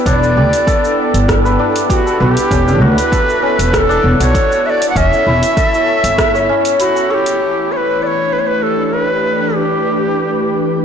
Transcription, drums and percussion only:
0.06 kick, closed hi-hat, cabasa
0.23 cabasa
0.53 closed hi-hat, cabasa
0.67 kick, closed hi-hat, cabasa
0.84 cabasa
1.14 closed hi-hat, cabasa
1.29 kick, cross-stick, closed hi-hat, cabasa
1.46 cabasa
1.76 closed hi-hat, cabasa
1.90 kick, closed hi-hat, cabasa
2.07 cabasa
2.37 closed hi-hat, cabasa
2.51 kick, closed hi-hat, cabasa
2.68 cabasa
2.98 closed hi-hat, cabasa
3.12 kick, closed hi-hat, cabasa
3.29 cabasa
3.59 closed hi-hat, cabasa
3.73 kick, cross-stick, closed hi-hat, cabasa
3.91 cabasa
4.21 closed hi-hat, cabasa
4.35 kick, closed hi-hat, cabasa
4.52 cabasa
4.82 closed hi-hat, cabasa
4.96 kick, closed hi-hat, cabasa
5.13 cabasa
5.43 closed hi-hat, cabasa
5.57 kick, closed hi-hat, cabasa
5.74 cabasa
6.04 closed hi-hat, cabasa
6.18 kick, cross-stick, closed hi-hat, cabasa
6.35 cabasa
6.65 closed hi-hat, cabasa
6.80 closed hi-hat, cabasa
6.97 cabasa
7.26 closed hi-hat, cabasa

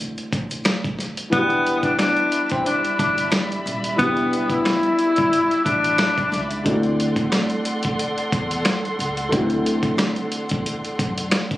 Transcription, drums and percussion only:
0.18 closed hi-hat
0.33 kick, closed hi-hat
0.51 closed hi-hat
0.65 cross-stick, snare, closed hi-hat
0.84 kick, closed hi-hat
0.99 snare, closed hi-hat
1.17 closed hi-hat
1.33 kick, closed hi-hat
1.50 closed hi-hat
1.67 closed hi-hat
1.83 kick, closed hi-hat
1.99 cross-stick, snare, closed hi-hat
2.17 closed hi-hat
2.32 closed hi-hat
2.50 kick, closed hi-hat
2.66 closed hi-hat
2.85 closed hi-hat
2.99 kick, closed hi-hat
3.18 closed hi-hat
3.32 cross-stick, snare, closed hi-hat
3.52 closed hi-hat
3.67 closed hi-hat
3.84 closed hi-hat
3.99 kick, closed hi-hat
4.17 closed hi-hat
4.33 closed hi-hat
4.50 kick, closed hi-hat
4.65 cross-stick, snare, closed hi-hat
4.83 closed hi-hat
4.99 closed hi-hat
5.16 kick, closed hi-hat
5.33 closed hi-hat
5.51 closed hi-hat
5.66 kick, closed hi-hat
5.84 closed hi-hat
5.98 cross-stick, snare, closed hi-hat
6.18 kick, closed hi-hat
6.32 snare, closed hi-hat
6.51 closed hi-hat
6.66 kick, closed hi-hat
6.83 closed hi-hat
7.00 closed hi-hat
7.16 kick, closed hi-hat
7.32 cross-stick, snare, closed hi-hat
7.50 closed hi-hat
7.65 closed hi-hat
7.83 kick, closed hi-hat
7.99 closed hi-hat
8.18 closed hi-hat
8.32 kick, closed hi-hat
8.51 closed hi-hat
8.65 cross-stick, snare, closed hi-hat
8.85 closed hi-hat
9.00 closed hi-hat
9.17 closed hi-hat
9.32 kick, closed hi-hat
9.50 closed hi-hat
9.66 closed hi-hat
9.83 kick, closed hi-hat
9.98 cross-stick, snare, closed hi-hat
10.16 closed hi-hat
10.32 closed hi-hat
10.49 kick, closed hi-hat
10.66 closed hi-hat
10.85 closed hi-hat
10.99 kick, closed hi-hat
11.18 closed hi-hat
11.31 cross-stick, snare, closed hi-hat
11.51 kick, closed hi-hat

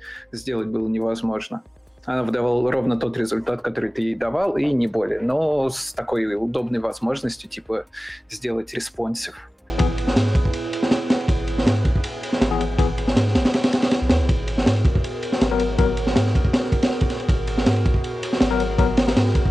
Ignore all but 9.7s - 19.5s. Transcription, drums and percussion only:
9.79 kick, ride
9.98 ride
10.08 snare
10.16 snare, ride
10.26 snare
10.35 kick, ride
10.45 kick
10.53 ride
10.73 ride
10.83 snare
10.91 snare, ride
11.10 snare, ride
11.20 ride
11.28 kick, ride
11.48 ride
11.58 snare
11.67 snare, ride
11.76 ride
11.85 kick, ride
11.96 kick
12.04 ride
12.23 ride
12.33 snare
12.42 snare, ride
12.61 ride
12.79 kick, ride
12.98 ride
13.08 snare
13.16 snare, ride
13.27 snare
13.35 snare, ride
13.45 snare, ride
13.54 snare, ride
13.63 snare, ride
13.73 snare, ride
13.82 snare, ride
13.91 snare, ride
14.09 snare, ride
14.29 kick, ride
14.48 ride
14.58 snare
14.66 snare, ride
14.76 ride
14.85 kick, ride
14.95 kick
15.04 ride
15.23 ride
15.32 snare
15.41 snare, ride
15.60 ride
15.78 kick, ride
15.97 ride
16.07 snare
16.16 snare, ride
16.27 snare
16.35 kick, ride
16.45 kick
16.53 snare, ride
16.64 snare
16.72 kick, ride
16.83 snare, ride
16.91 snare
17.01 kick, ride
17.10 snare, ride
17.20 ride
17.29 kick, ride
17.47 ride
17.58 snare
17.66 snare, ride
17.76 ride
17.86 kick, ride
17.94 kick
18.04 ride
18.23 ride
18.33 snare
18.41 snare, ride
18.60 ride
18.79 kick, ride
18.97 snare, ride
19.08 snare, ride
19.16 snare, ride
19.26 snare
19.35 kick, ride
19.45 kick

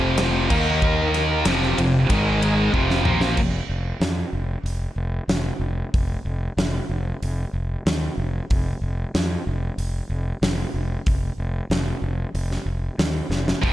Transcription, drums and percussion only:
0.18 snare, ride
0.50 kick, crash
0.82 kick
1.14 snare, ride
1.45 snare, ride
1.62 snare
1.78 ride
2.10 kick, ride
2.42 ride
2.74 kick
2.90 snare
3.05 mid tom
3.21 snare
3.37 kick, crash
4.01 snare, open hi-hat
4.66 open hi-hat
5.29 snare, open hi-hat
5.94 kick, open hi-hat
6.58 snare, open hi-hat
7.23 open hi-hat
7.87 snare, open hi-hat
8.50 kick, open hi-hat
9.15 snare, open hi-hat
9.79 open hi-hat
10.43 snare, open hi-hat
11.06 kick, open hi-hat
11.71 snare, open hi-hat
12.35 open hi-hat
12.51 snare
12.99 snare, open hi-hat
13.31 snare
13.48 snare
13.63 kick, open hi-hat

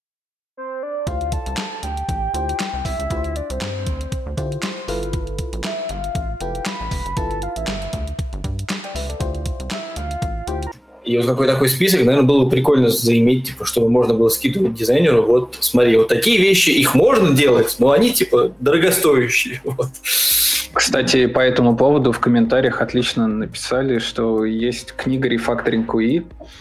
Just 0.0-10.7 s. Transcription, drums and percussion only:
1.07 kick, closed hi-hat
1.21 closed hi-hat
1.32 kick, closed hi-hat
1.46 closed hi-hat
1.57 snare, clap, closed hi-hat
1.83 closed hi-hat
1.97 closed hi-hat
2.09 kick, closed hi-hat
2.34 closed hi-hat
2.49 closed hi-hat
2.60 snare, clap, closed hi-hat
2.85 kick, open hi-hat
3.00 closed hi-hat
3.10 kick, closed hi-hat
3.24 closed hi-hat
3.36 closed hi-hat
3.50 closed hi-hat
3.61 snare, clap, closed hi-hat
3.87 kick, closed hi-hat
4.01 closed hi-hat
4.12 kick, closed hi-hat
4.37 kick, closed hi-hat
4.52 closed hi-hat
4.62 snare, clap, closed hi-hat
4.88 open hi-hat
5.03 closed hi-hat
5.13 kick, closed hi-hat
5.27 closed hi-hat
5.39 kick, closed hi-hat
5.53 closed hi-hat
5.64 snare, clap, closed hi-hat
5.89 closed hi-hat
6.04 closed hi-hat
6.15 kick, closed hi-hat
6.41 closed hi-hat
6.55 closed hi-hat
6.65 snare, clap, closed hi-hat
6.91 kick, open hi-hat
7.06 closed hi-hat
7.17 kick, closed hi-hat
7.31 closed hi-hat
7.42 closed hi-hat
7.56 closed hi-hat
7.67 snare, clap, closed hi-hat
7.82 closed hi-hat
7.93 kick, closed hi-hat
8.07 closed hi-hat
8.19 kick, closed hi-hat
8.33 closed hi-hat
8.44 kick, closed hi-hat
8.59 closed hi-hat
8.69 snare, clap, closed hi-hat
8.84 closed hi-hat
8.96 open hi-hat
9.10 closed hi-hat
9.20 kick, closed hi-hat
9.35 closed hi-hat
9.46 kick, closed hi-hat
9.60 closed hi-hat
9.71 snare, clap, closed hi-hat
9.96 closed hi-hat
10.11 closed hi-hat
10.22 kick, closed hi-hat
10.47 closed hi-hat
10.63 closed hi-hat

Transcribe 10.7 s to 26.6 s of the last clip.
И вот какой такой список, наверное, было бы прикольно заиметь, типа, чтобы можно было скидывать дизайнеру. Вот, смотри, вот такие вещи, их можно делать, но они, типа, дорогостоящие. Вот. Кстати, по этому поводу в комментариях отлично написали, что есть книга Refactoring QE,